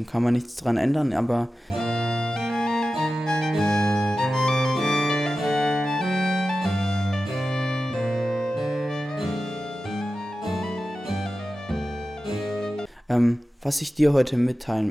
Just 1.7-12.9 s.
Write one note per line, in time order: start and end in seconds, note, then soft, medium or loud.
1.70 2.35 A#3 medium
1.70 2.91 D4 medium
1.70 2.92 D5 medium
1.75 2.32 A#2 medium
1.75 2.35 A#2 medium
1.75 2.38 F5 loud
2.36 2.93 A#3 medium
2.36 2.96 A#3 medium
2.36 2.51 G5 loud
2.52 2.68 G#5 loud
2.67 2.84 A#5 loud
2.82 2.96 G#5 loud
2.93 3.53 D#3 medium
2.93 3.59 D#3 medium
2.93 3.53 D#4 medium
2.93 3.55 D5 medium
2.93 3.05 A#5 loud
3.27 3.41 G#5 loud
3.42 3.48 G5 loud
3.53 4.73 G#3 medium
3.53 4.74 D#4 medium
3.53 4.75 C5 medium
3.53 4.17 G#5 loud
3.58 4.15 G#2 medium
3.58 4.17 G#2 medium
4.18 4.78 C3 medium
4.18 4.75 C3 medium
4.18 4.24 A#5 loud
4.34 4.49 C6 loud
4.48 4.66 D6 loud
4.65 4.78 C6 loud
4.75 5.36 G#3 medium
4.75 5.37 F4 medium
4.75 5.38 C5 medium
4.79 5.36 D3 medium
4.79 5.39 D3 medium
4.79 5.11 D6 loud
5.10 5.27 D5 loud
5.26 5.39 F5 loud
5.36 6.58 A3 medium
5.36 6.59 D4 medium
5.36 6.60 C5 medium
5.40 6.00 D3 medium
5.40 5.98 D3 medium
5.40 5.85 F#5 loud
5.87 6.02 A5 loud
6.01 6.65 F#3 medium
6.01 6.60 F#3 medium
6.01 6.51 G5 loud
6.49 6.66 A5 loud
6.61 7.28 G2 medium
6.61 7.25 G2 medium
6.61 7.25 D4 medium
6.61 7.26 B4 medium
6.61 7.14 F5 loud
7.13 7.28 D5 medium
7.26 7.89 C3 medium
7.26 7.92 C3 medium
7.26 9.16 D#4 soft
7.26 9.17 C5 soft
7.26 7.95 D5 loud
7.93 8.56 A#2 medium
7.93 8.54 A#2 medium
7.93 8.89 C5 medium
8.57 9.20 D3 medium
8.57 9.18 D3 medium
8.90 9.05 D5 medium
9.08 9.22 D#5 medium
9.17 10.40 G#3 soft
9.17 10.41 D4 soft
9.17 10.42 D5 soft
9.22 9.80 F2 soft
9.22 9.80 F2 medium
9.22 9.87 F5 medium
9.84 10.42 G#2 medium
9.84 10.42 G#2 soft
9.84 10.02 G5 medium
10.01 10.15 G#5 medium
10.16 10.34 A#5 medium
10.32 10.49 G#5 medium
10.42 11.04 A3 soft
10.42 11.05 D#4 soft
10.42 11.06 C5 soft
10.46 11.04 F#2 medium
10.46 11.04 F#2 soft
10.46 10.64 A5 medium
10.63 10.79 B5 medium
10.78 10.96 A5 medium
10.95 11.10 F#5 medium
11.04 12.25 B3 soft
11.04 12.25 D4 soft
11.04 12.26 D5 soft
11.08 11.65 G2 soft
11.08 11.65 G2 medium
11.08 11.27 G5 medium
11.26 11.41 F5 medium
11.39 11.54 D#5 medium
11.56 11.72 D5 medium
11.69 12.26 D2 soft
11.69 12.27 D2 medium
11.69 12.19 G5 medium
12.17 12.31 F5 medium
12.25 12.85 G#3 medium
12.25 12.85 C4 soft
12.25 12.85 D#4 soft
12.29 12.85 G#2 soft
12.29 12.85 G#2 medium
12.29 12.85 C5 soft
12.29 12.61 D#5 medium
12.62 12.68 D#5 medium
12.78 12.84 F5 medium